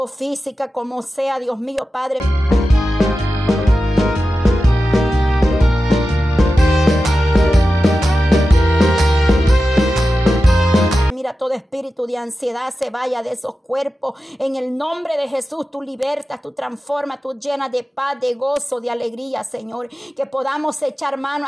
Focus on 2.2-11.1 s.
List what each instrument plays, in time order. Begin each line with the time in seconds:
Already playing: grand piano D#3, horn section F4 G4, tonewheel organ G4 C#5 F5 C6
2.22 fingered electric bass C#2, closed hi-hat
2.50 grand piano G3 C#4 F4 A#4, kick, snare, closed hi-hat
2.69 fingered electric bass G#1, grand piano G#2, horn section C4 D#4, tonewheel organ G#4 D#5 G5, kick, closed hi-hat
2.73 horn section G#4
2.99 grand piano G#3 D#4 G4 C5, horn section C4 F4, snare, closed hi-hat
3.19 fingered electric bass G1, closed hi-hat
3.48 grand piano G#3 D#4 G4 A#4, horn section G4, snare, closed hi-hat
3.58 grand piano G#3 D#4 G4 C5
3.66 fingered electric bass G#1, grand piano G#2, horn section D#4 F4 A#4, tonewheel organ F5, kick, closed hi-hat
3.97 grand piano B3 F4 G#4 D#5, snare, closed hi-hat
4.15 fingered electric bass F1, horn section B3 F4 G#4, closed hi-hat
4.45 grand piano B3 F4 G#4 A#4, kick, snare, closed hi-hat
4.63 fingered electric bass A#1, grand piano A#2, horn section A#3 D#4 G4, tonewheel organ A#4 D#5 G5, kick, closed hi-hat
4.94 grand piano A#3 D#4 G4 D#5, snare, closed hi-hat
5.12 fingered electric bass C2, closed hi-hat
5.42 grand piano A#3 D#4 G4 C5, horn section C5, kick, snare, closed hi-hat
5.51 grand piano A#3 D#4 G4 D#5
5.59 fingered electric bass A#1, grand piano A#2, horn section D4 F4 A#4, tonewheel organ D5 F5, kick, closed hi-hat
5.90 grand piano A#3 D4 F4 D5, snare, closed hi-hat
6.09 fingered electric bass D2, closed hi-hat
6.39 grand piano A#3 D4 F4 C5, kick, snare, closed hi-hat
6.56 fingered electric bass D#2, grand piano D#3, horn section G4 C5, tonewheel organ A#4 D5 G5, kick, crash, tambourine
6.87 grand piano A#3 D#4 G4 D5, snare, ride, tambourine
7.05 fingered electric bass D2, horn section D4 G4 A#4, clap, ride, tambourine
7.35 grand piano A#3 D#4 G4 D#5, kick, snare, ride, tambourine
7.44 grand piano A#3 D#4 G4 D5
7.53 fingered electric bass F2, horn section A#3 D4 G4, kick, ride, tambourine
7.84 grand piano A#3 D#4 G4 D#5, snare, ride, tambourine
8.02 fingered electric bass D2, horn section A#3 D4 G4, clap, ride, tambourine
8.32 grand piano A#3 D#4 G4 D5, snare, ride, tambourine
8.50 fingered electric bass E2, grand piano E3, horn section G4 A#4, tonewheel organ E5 C6, kick, ride, tambourine
8.81 grand piano A#3 E4 G4 C5, snare, ride, tambourine
8.99 fingered electric bass D2, clap, ride, tambourine
9.29 grand piano A#3 E4 G4 C5, kick, snare, ride, tambourine
9.37 grand piano A#3 E4 G4 A#4
9.47 fingered electric bass C2, horn section G4 C5, kick, ride, tambourine
9.76 grand piano A#3 E4 G4 C5, snare, ride, tambourine
9.96 fingered electric bass A#1, clap, ride, tambourine
10.25 grand piano A#3 E4 G4 C5, snare, ride, tambourine
10.42 fingered electric bass F2, horn section D#4 G#4 C5, tonewheel organ G#4 D#5 F5, kick, ride, tambourine
10.74 grand piano G#3 D#4 F4 C5, snare, ride, tambourine
10.92 fingered electric bass C2, horn section D#4 A#4, clap, ride, tambourine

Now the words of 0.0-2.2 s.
oh, física, como sea, Dios mío, Padre.